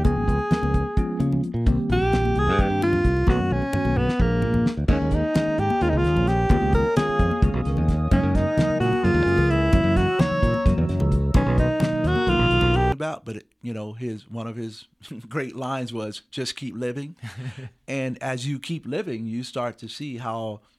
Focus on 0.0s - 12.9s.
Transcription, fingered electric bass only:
0.05 C#2
0.16 G#1
0.28 C#2
0.51 muted fingered electric bass stroke
0.63 C#2
1.20 C#3
1.54 A#2
1.67 C2
1.89 A#1
2.02 A#1
2.36 C2
2.47 G2
2.70 G2
3.05 C2
3.27 B1
3.39 F#2
3.51 B1
3.73 muted fingered electric bass stroke
3.85 B1
4.20 A#1
4.43 A#2
4.77 D2
4.88 D#2
5.02 D#2
5.48 muted fingered electric bass stroke
5.58 G#2
5.81 D#2
5.93 C#2
6.04 D#2
6.16 A#1
6.50 C#2
6.62 C#2
7.09 muted fingered electric bass stroke
7.19 F2
7.42 C#2
7.54 B1
7.66 C#2
7.78 D#2
8.11 F#2
8.23 F#2
8.69 muted fingered electric bass stroke
8.80 A#2
9.04 F#2
9.14 D#2
9.26 F#2
9.37 C#2
9.73 F#2
9.84 F#2
10.31 muted fingered electric bass stroke
10.43 A#2
10.66 F#2
10.78 E2
10.89 F#2
11.01 C#2
11.35 B1
11.46 B1
11.93 muted fingered electric bass stroke
12.04 D#2
12.27 B1
12.39 A#1
12.50 B1
12.62 B1

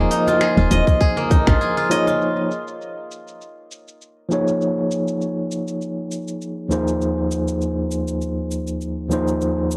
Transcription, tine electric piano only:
Already playing: F3 A#3 D#4 G#4 C5
1.90 F3 A#3 D#4 G#4 C#5
4.29 F3 A#3 D#4 G#4
4.33 C#5
6.69 D#2 F3 A#3 D#4 G#4 C5
9.09 D#2 F3 A#3 D#4 G#4
9.13 C5

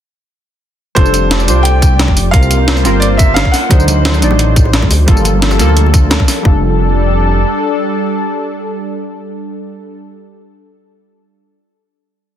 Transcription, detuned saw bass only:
0.96 F1
1.48 C2
2.08 F1
2.34 C2
2.85 G1
3.71 D2
4.22 A1
4.82 D2
5.08 G1
5.59 D2
6.45 F1

